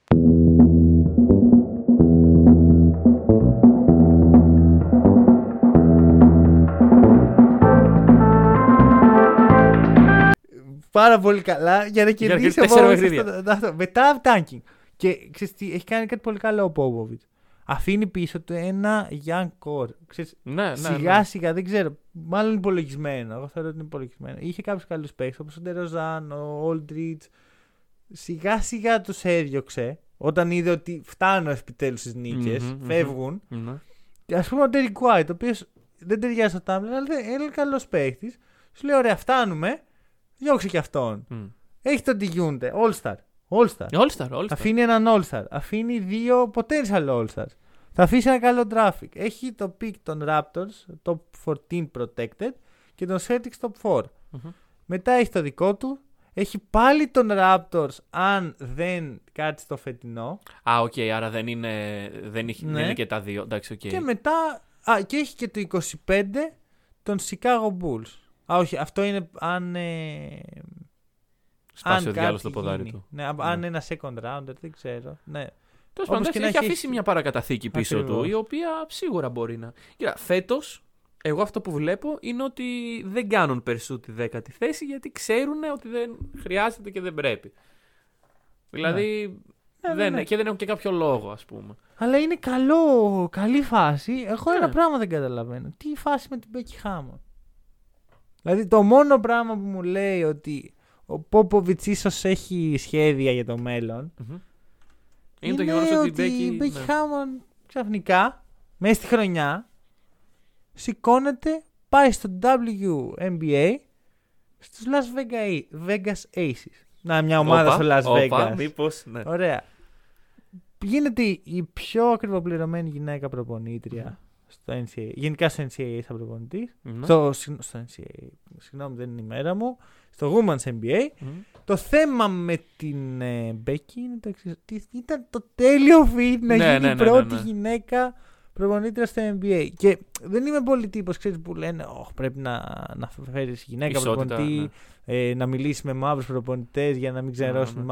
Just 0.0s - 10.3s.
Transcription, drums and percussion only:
0.11 kick, ride, shaker
0.24 snare
0.35 ride
0.47 kick, shaker
0.59 snare, ride, shaker
0.83 ride
0.95 shaker
1.06 kick, ride, shaker
1.17 snare, shaker
1.29 snare, ride
1.41 snare, shaker
1.52 snare, ride, shaker
1.65 shaker
1.76 ride
1.88 snare, shaker
2.00 kick, ride, shaker
2.12 shaker
2.23 ride
2.35 kick, shaker
2.46 snare, ride, shaker
2.70 kick, ride
2.82 shaker
2.94 ride, shaker
3.05 snare, shaker
3.17 ride
3.29 shaker
3.40 ride, shaker
3.53 shaker
3.63 snare, ride
3.76 snare, shaker
3.88 kick, ride, shaker
3.99 snare, shaker
4.10 ride
4.22 kick, shaker
4.34 snare, ride, shaker
4.46 shaker
4.57 ride
4.69 shaker
4.81 kick, ride, shaker
4.92 snare, shaker
5.04 snare, ride
5.16 snare, shaker
5.28 snare, ride, shaker
5.39 shaker
5.51 ride
5.63 snare, shaker
5.74 kick, ride, shaker
5.86 shaker
5.98 ride
6.09 kick, shaker
6.21 snare, ride, shaker
6.33 shaker
6.45 kick, ride
6.57 shaker
6.68 ride, shaker
6.80 snare, shaker
6.91 snare, ride
6.97 snare, ride
7.03 snare, ride, shaker
7.09 snare, ride
7.14 ride, shaker
7.27 shaker
7.38 snare, ride
7.50 snare, shaker
7.61 kick, ride, shaker
7.73 snare, shaker
7.85 ride
7.96 kick, shaker
8.07 snare, ride, shaker
8.20 shaker
8.32 ride
8.44 shaker
8.55 kick, ride, shaker
8.67 snare, shaker
8.79 snare, ride
8.90 snare, shaker
9.02 snare, ride, shaker
9.14 shaker
9.26 ride
9.38 snare, shaker
9.50 kick, ride, shaker
9.61 shaker
9.74 ride
9.84 kick, shaker
9.96 snare, ride, shaker
10.08 shaker
10.20 kick, ride

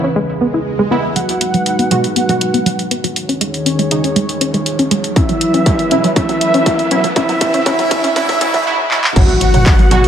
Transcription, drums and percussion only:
1.16 closed hi-hat
1.29 closed hi-hat
1.41 closed hi-hat
1.54 closed hi-hat
1.66 closed hi-hat
1.79 closed hi-hat
1.91 closed hi-hat
2.04 closed hi-hat
2.16 closed hi-hat
2.29 closed hi-hat
2.41 closed hi-hat
2.54 closed hi-hat
2.66 closed hi-hat
2.79 closed hi-hat
2.91 closed hi-hat
3.04 closed hi-hat
3.16 closed hi-hat
3.29 closed hi-hat
3.41 closed hi-hat
3.54 closed hi-hat
3.66 closed hi-hat
3.79 closed hi-hat
3.91 closed hi-hat
4.04 closed hi-hat
4.16 closed hi-hat
4.29 closed hi-hat
4.41 closed hi-hat
4.54 closed hi-hat
4.66 closed hi-hat
4.79 closed hi-hat
4.91 closed hi-hat
5.04 closed hi-hat
5.16 kick, closed hi-hat
5.29 closed hi-hat
5.41 closed hi-hat
5.54 closed hi-hat
5.66 kick, closed hi-hat
5.79 closed hi-hat
5.91 closed hi-hat
6.04 closed hi-hat
6.16 kick, closed hi-hat
6.29 closed hi-hat
6.41 closed hi-hat
6.54 closed hi-hat
6.66 kick, closed hi-hat
6.79 closed hi-hat
6.91 closed hi-hat
7.04 closed hi-hat
7.16 kick, closed hi-hat
7.29 closed hi-hat
7.41 kick, closed hi-hat
7.54 closed hi-hat
7.66 kick, closed hi-hat
7.79 closed hi-hat
7.91 kick, closed hi-hat
8.04 closed hi-hat
8.16 kick, closed hi-hat
8.29 kick, closed hi-hat
8.41 kick, closed hi-hat
8.54 kick, closed hi-hat
8.91 clap
9.04 clap
9.16 kick, closed hi-hat, crash
9.29 closed hi-hat
9.41 closed hi-hat
9.54 closed hi-hat, mid tom
9.66 kick, clap, closed hi-hat
9.79 closed hi-hat
9.91 closed hi-hat

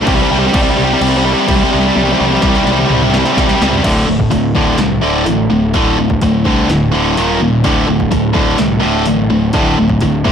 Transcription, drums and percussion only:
0.07 kick, crash
0.54 kick, crash
1.01 crash
1.48 kick, crash
1.96 high tom
2.08 high tom
2.20 high tom
2.31 high tom
2.42 kick, snare
2.55 snare
2.67 snare
2.78 mid tom
2.90 mid tom
3.02 mid tom
3.14 snare
3.26 snare
3.37 kick, snare
3.49 snare
3.62 snare
3.73 floor tom
3.84 kick, open hi-hat, crash
4.20 kick
4.32 kick, open hi-hat
4.55 kick
4.78 snare, open hi-hat
5.26 open hi-hat
5.74 kick, open hi-hat
6.10 kick
6.21 kick, open hi-hat
6.45 kick
6.69 snare, open hi-hat
7.17 open hi-hat
7.64 kick, open hi-hat
8.00 kick
8.12 kick, open hi-hat
8.35 kick
8.58 snare, open hi-hat
9.06 open hi-hat
9.53 kick, open hi-hat
9.90 kick
10.01 kick, open hi-hat
10.25 kick

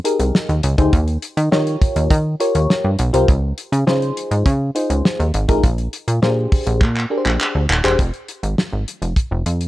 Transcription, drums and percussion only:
0.05 closed hi-hat
0.20 closed hi-hat
0.35 snare
0.49 closed hi-hat
0.63 closed hi-hat
0.78 kick, closed hi-hat
0.93 kick, closed hi-hat
1.08 closed hi-hat
1.22 closed hi-hat
1.37 closed hi-hat
1.52 snare
1.67 closed hi-hat
1.82 kick, closed hi-hat
1.96 closed hi-hat
2.10 kick, closed hi-hat
2.40 closed hi-hat
2.55 closed hi-hat
2.70 snare
2.99 closed hi-hat
3.14 closed hi-hat
3.28 kick, closed hi-hat
3.58 closed hi-hat
3.73 closed hi-hat
3.88 snare
4.02 closed hi-hat
4.17 closed hi-hat
4.31 closed hi-hat
4.46 kick, closed hi-hat
4.76 closed hi-hat
4.90 closed hi-hat
5.05 snare
5.20 closed hi-hat
5.34 closed hi-hat
5.49 kick, closed hi-hat
5.63 kick, closed hi-hat
5.78 closed hi-hat
5.93 closed hi-hat
6.08 closed hi-hat
6.23 snare
6.52 kick, open hi-hat
6.67 closed hi-hat
6.81 kick, clap
6.97 clap
7.26 clap
7.41 clap
7.70 clap
7.85 clap
7.99 kick, closed hi-hat
8.14 closed hi-hat
8.28 closed hi-hat
8.43 closed hi-hat
8.58 snare
8.88 closed hi-hat
9.02 closed hi-hat
9.16 kick, closed hi-hat
9.46 closed hi-hat
9.61 closed hi-hat

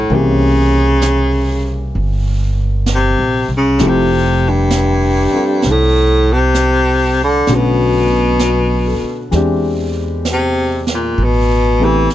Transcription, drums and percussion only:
0.09 brush sweep
1.02 brush sweep, snare, hi-hat pedal
1.94 brush sweep
2.86 brush sweep, snare, hi-hat pedal
3.79 brush sweep, snare
4.70 brush sweep, snare, hi-hat pedal
5.62 brush sweep, snare
6.54 brush sweep, snare, hi-hat pedal
7.47 brush sweep, snare
8.39 brush sweep, snare, hi-hat pedal
9.32 brush sweep, snare
10.25 brush sweep, snare, hi-hat pedal
10.87 snare
11.18 brush sweep
12.10 brush sweep, snare, hi-hat pedal

